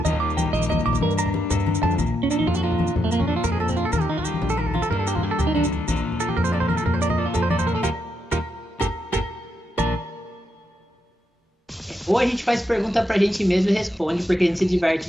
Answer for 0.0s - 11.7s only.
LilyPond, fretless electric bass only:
\new Staff \with { instrumentName = "Fretless electric bass" } { \clef bass \time 12/8 \key bes \major \tempo 4. = 123 ees,4. bes,,4 bes,,8 g,4. g,4 f,8 | bes,,8 r4 f,4. f,4. f,4. | ees,8 r4 bes,,4. g,4. d,4. | bes,,8 r4 f,4. f,4. f,4. |
ees,8 r4 ees,8 r4 g,,8 r8 g,,8 r4. | bes,,8 r1 r4. | }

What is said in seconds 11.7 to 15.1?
Ou a gente faz pergunta pra gente mesmo e responde, porque a gente se diverte